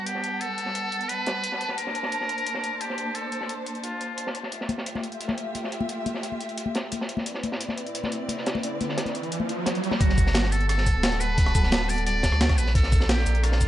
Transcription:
Already playing: G3 B3 F#5 A5
0.06 G4, closed hi-hat
0.15 snare
0.23 closed hi-hat
0.41 A4, closed hi-hat
0.58 closed hi-hat
0.66 snare
0.75 closed hi-hat
0.92 closed hi-hat
1.01 closed hi-hat
1.09 B4, closed hi-hat
1.26 snare, closed hi-hat
1.44 closed hi-hat
1.52 snare
1.61 closed hi-hat
1.69 snare
1.78 A#3 D4 A#4 C5, closed hi-hat
1.87 snare
1.95 closed hi-hat
2.03 snare
2.12 closed hi-hat
2.21 snare
2.29 closed hi-hat
2.38 closed hi-hat
2.47 closed hi-hat
2.55 snare
2.63 closed hi-hat
2.81 G4, closed hi-hat
2.90 snare
2.98 closed hi-hat
3.15 A4, closed hi-hat
3.32 closed hi-hat
3.41 snare
3.49 closed hi-hat
3.66 closed hi-hat
3.75 closed hi-hat
3.84 F4, closed hi-hat
4.01 closed hi-hat
4.17 closed hi-hat
4.27 snare
4.35 closed hi-hat
4.43 snare
4.51 A3 F4 G4 E5, closed hi-hat
4.61 snare
4.69 closed hi-hat, high conga
4.78 snare
4.86 closed hi-hat
4.95 snare, high conga
5.03 closed hi-hat
5.12 closed hi-hat
5.21 closed hi-hat
5.28 snare, high conga
5.38 closed hi-hat
5.55 closed hi-hat, high conga
5.64 snare
5.72 closed hi-hat
5.81 high conga
5.89 closed hi-hat
6.06 closed hi-hat, high conga
6.14 snare
6.23 closed hi-hat
6.32 high conga
6.40 closed hi-hat
6.49 closed hi-hat
6.58 closed hi-hat
6.66 high conga
6.75 snare, closed hi-hat
6.92 closed hi-hat, high conga
7.01 snare
7.09 closed hi-hat
7.17 snare, high conga
7.26 C4 E4 B4 D5, closed hi-hat, riser
7.34 snare
7.43 closed hi-hat, high conga
7.52 snare
7.61 closed hi-hat
7.69 snare, high conga
7.78 closed hi-hat
7.87 closed hi-hat
7.95 closed hi-hat
8.04 snare, high conga
8.12 closed hi-hat
8.29 closed hi-hat, high conga
8.38 snare
8.46 snare, closed hi-hat
8.54 snare, high conga
8.63 closed hi-hat
8.81 closed hi-hat, high conga
8.89 snare
8.98 snare, closed hi-hat
9.06 snare, closed hi-hat, high conga
9.15 closed hi-hat
9.23 closed hi-hat
9.32 closed hi-hat
9.40 high conga
9.49 closed hi-hat
9.66 snare, closed hi-hat, high conga
9.75 closed hi-hat
9.84 closed hi-hat
9.91 snare, closed hi-hat, high conga
10.00 G1 G3 B3 F#4 A4, kick, closed hi-hat
10.10 snare
10.18 kick, closed hi-hat, shaker
10.27 snare
10.34 snare, closed hi-hat
10.43 snare
10.52 A4, closed hi-hat, shaker
10.61 closed hi-hat
10.69 A4, cross-stick, closed hi-hat
10.78 snare
10.86 kick, closed hi-hat, shaker
10.95 D1
11.03 snare, closed hi-hat
11.12 snare, closed hi-hat
11.20 B4, closed hi-hat, shaker
11.38 kick, closed hi-hat
11.46 cross-stick
11.55 kick, closed hi-hat, shaker
11.63 snare
11.71 snare, closed hi-hat
11.89 D5, closed hi-hat, open hi-hat, shaker
11.98 closed hi-hat
12.06 D5, closed hi-hat
12.23 kick, snare, closed hi-hat, shaker
12.32 D2, cross-stick
12.41 snare, closed hi-hat
12.49 kick, cross-stick, snare, closed hi-hat
12.58 A#1 B4, closed hi-hat, shaker
12.66 snare
12.75 A#3 C4 D4 A4, kick, closed hi-hat
12.83 snare
12.92 kick, closed hi-hat, shaker
13.00 snare
13.09 G4, snare, closed hi-hat
13.18 snare
13.26 A#1, closed hi-hat, shaker
13.35 closed hi-hat
13.44 F4, cross-stick, closed hi-hat
13.52 snare
13.61 kick, closed hi-hat, shaker

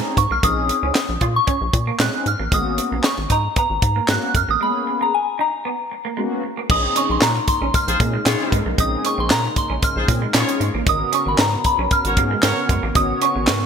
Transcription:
Already playing: C4 C#4 D#4 G#4 A#5
0.17 G#2 C#6, muted clean electric guitar stroke, kick, closed hi-hat
0.31 B1 A#3 F6
0.43 A#1 A#3 C4 C#4 D#4 G#4 D#6, kick, closed hi-hat
0.69 muted clean electric guitar stroke, closed hi-hat
0.83 C#2 C#4
0.95 snare, clap, closed hi-hat
1.09 A#1
1.21 A#2 F4, kick, closed hi-hat
1.36 C#6
1.47 C#4, kick, closed hi-hat
1.61 A#1
1.73 A#2, muted clean electric guitar stroke, kick, closed hi-hat
1.87 A#3
1.99 A#2 G#3 C4 C#4 D#4 G#4 F#6, snare, clap, closed hi-hat
2.26 G#2 F6, muted clean electric guitar stroke, closed hi-hat
2.39 A1 A#3
2.52 G#1 G#3 A#3 B3 C#4 F#4 D#6, kick, closed hi-hat
2.78 muted clean electric guitar stroke, closed hi-hat
2.92 A#1 A#3
3.03 C#6, snare, clap, closed hi-hat
3.18 G#1
3.30 G#2 D#4 A#5, kick, closed hi-hat
3.56 B3 A#5, kick, closed hi-hat
3.70 G#1
3.82 G#2, muted clean electric guitar stroke, kick, closed hi-hat
3.96 A#3
4.08 G#2 G#3 A#3 B3 C#4 F#4 F#6, snare, clap, closed hi-hat
4.35 F#2 F6, muted clean electric guitar stroke, kick, closed hi-hat
4.48 A1 A#3 D#6
4.61 G#3 A#3 B3 C#4 G#4 B5
4.87 muted clean electric guitar stroke
5.01 A#3 A#5
5.14 G#5
5.39 D#4 A#5
5.65 B3
5.91 muted clean electric guitar stroke
6.05 A#3
6.17 G#3 A#3 B3 C#4 F#4
6.44 muted clean electric guitar stroke
6.57 A#3
6.69 A#1 C#3 G#3 A#3 C4 C#4 D#4 G#4 D#6, kick, crash
6.96 C#4 C#6, closed hi-hat
7.10 A#1 C6, muted clean electric guitar stroke
7.21 A#2 A#3 A#5, snare, clap, closed hi-hat
7.36 muted clean electric guitar stroke
7.48 C6, kick, closed hi-hat
7.61 A#1 C#4
7.74 F6, muted clean electric guitar stroke, kick, closed hi-hat
7.88 A#1 F4 G#4 C5, closed hi-hat
7.99 A#2 A#3 C4 C#4 D#4 G#4, kick, closed hi-hat
8.13 G#3
8.25 A#2 C4 C#4 D#4 F4 G#4 C#5, snare, clap, closed hi-hat
8.52 G#2 G#3, kick, closed hi-hat
8.66 B1 A#3
8.78 A#1 C4 C#4 D#4 G#4 D#6, kick, closed hi-hat
9.04 C#4 C#6, closed hi-hat
9.18 A#1 C6, muted clean electric guitar stroke
9.30 A#2 A#3 A#5, snare, clap, closed hi-hat
9.44 muted clean electric guitar stroke
9.56 C6, kick, closed hi-hat
9.70 A#1 C#4
9.82 F6, muted clean electric guitar stroke, kick, closed hi-hat
9.96 A#1 F4 G#4 C5
10.08 A#2 A#3 C4 C#4 D#4 G#4, kick, closed hi-hat
10.22 G#3
10.34 A#2 C4 C#4 D#4 F4 G#4 C#5, muted clean electric guitar stroke, snare, clap, closed hi-hat
10.49 closed hi-hat
10.60 G#2 G#3, closed hi-hat
10.74 A1 A#3
10.86 G#1 B3 C#4 D#4 F#4 A#4 D#6, kick, closed hi-hat
11.12 C#4 C#6, closed hi-hat
11.26 G#1 B5, muted clean electric guitar stroke
11.38 G#2 B3 A#5, snare, clap, closed hi-hat
11.53 muted clean electric guitar stroke
11.64 B5, kick, closed hi-hat
11.79 B1 C#4
11.91 F6, muted clean electric guitar stroke, kick, closed hi-hat
12.05 G#1 F#4 A#4 C#5, closed hi-hat
12.17 G#2 A#3 B3 C#4 F#4 G#4, kick, closed hi-hat
12.31 G#3
12.42 G#2 B3 C#4 F#4 A#4 C#5, muted clean electric guitar stroke, snare, clap, closed hi-hat
12.69 F#2 G#3, kick, closed hi-hat
12.83 A1 A#3
12.95 G#1 B3 C#4 D#4 F#4 C#5 D#6, kick, closed hi-hat
13.22 C#4 C#6, closed hi-hat
13.36 G#1, muted clean electric guitar stroke
13.47 G#2 B3, snare, clap, closed hi-hat
13.62 muted clean electric guitar stroke

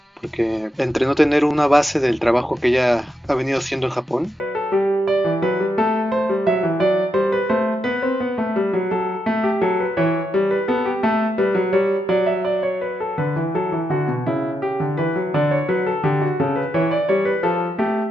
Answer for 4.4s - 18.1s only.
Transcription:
Already playing: F#3 B4
4.55 A4
4.72 G3 G4
5.07 D5
5.24 E3
5.42 F#3 B4
5.60 G3
5.78 A3 A4
6.12 C5
6.29 G3
6.47 F#3 E5
6.63 E3
6.80 F#3 D5
7.14 G3 C5
7.32 B4
7.49 A3 C5
7.84 B3 B4
8.02 C4
8.20 B3
8.38 A3
8.56 G3
8.73 F#3
8.91 F#3 A4
9.26 A3
9.44 G4
9.61 F#3 A4
9.80 B4
9.97 E3 C#5
10.34 G3
10.51 B4
10.68 B3 A4
10.85 G4
11.03 A3 A4
11.38 G3 B4
11.55 F#3
11.73 G3 C#5
12.09 F#3 D5
12.26 E5
12.45 D5
12.63 C#5
12.81 B4
13.00 A4
13.18 D3 B4
13.36 E3
13.55 F#3 A4
13.72 E3
13.90 D3 F#4
14.08 B2
14.26 C#3 E4
14.62 G4
14.80 D3
14.97 E3 B4
15.16 F#3
15.34 D3 D5
15.51 C#5
15.69 F#3 B4
15.86 A4
16.03 D3 G4
16.21 F#4
16.40 C#3 A4
16.56 B4
16.74 E3 C#5
16.91 D5
17.09 G3 C#5
17.25 B4
17.43 F3 A4
17.78 A3 G4

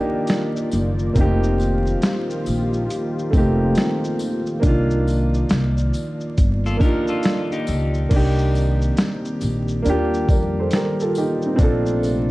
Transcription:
Already playing: D#3 A#3 D4 D#4 F4 G4 D5
0.27 snare, closed hi-hat, shaker
0.56 shaker
0.72 F#1, tambourine, shaker
0.99 shaker
1.14 F1 A#3 C4 G4, kick, closed hi-hat, shaker
1.18 D#4 G4
1.43 shaker
1.60 tambourine, shaker
1.86 shaker
2.02 snare, closed hi-hat, shaker
2.30 shaker
2.46 A#1, tambourine, shaker
2.73 shaker
2.90 closed hi-hat, shaker
3.19 shaker
3.31 F1 A3 C4, kick, tambourine, shaker
3.35 A#3 D#4 G4
3.75 snare, closed hi-hat, shaker
4.04 shaker
4.19 tambourine, shaker
4.46 shaker
4.60 A#3 D4 D5, kick, closed hi-hat, shaker
4.64 C2 D#4 F4
4.91 shaker
5.07 tambourine, shaker
5.34 shaker
5.49 C2, snare, closed hi-hat, shaker
5.78 shaker
5.93 tambourine, shaker
6.20 shaker
6.38 G1, kick, closed hi-hat, shaker
6.66 F4 A4, shaker
6.77 A#3 D4, shaker
6.81 D#4 F4 G4 A#4, kick, tambourine
7.07 F4 A4, shaker
7.23 snare, closed hi-hat, shaker
7.52 D#4 G4, shaker
7.67 C#2, tambourine, shaker
7.94 shaker
8.09 C2 D#3 A#3 C4 D4 G4, kick, closed hi-hat, crash, shaker
8.14 D#4 G4
8.38 shaker
8.55 tambourine, shaker
8.82 shaker
8.97 snare, closed hi-hat, shaker
9.25 shaker
9.41 A#1, tambourine, shaker
9.68 shaker
9.82 D#2 G3 A#3 D4, closed hi-hat, shaker
9.87 F4 G4
10.14 shaker
10.28 F2 A#4 D5, kick, tambourine, shaker
10.59 A4 C5
10.71 A#4, snare, closed hi-hat, shaker
10.75 G4
11.00 F4 A4, shaker
11.15 D#4 G4, tambourine, shaker
11.42 shaker
11.46 C4 D#4
11.56 A#1 C3 A3 C4 D4, kick, closed hi-hat, shaker
11.61 F4 A4
11.86 shaker
12.03 tambourine, shaker

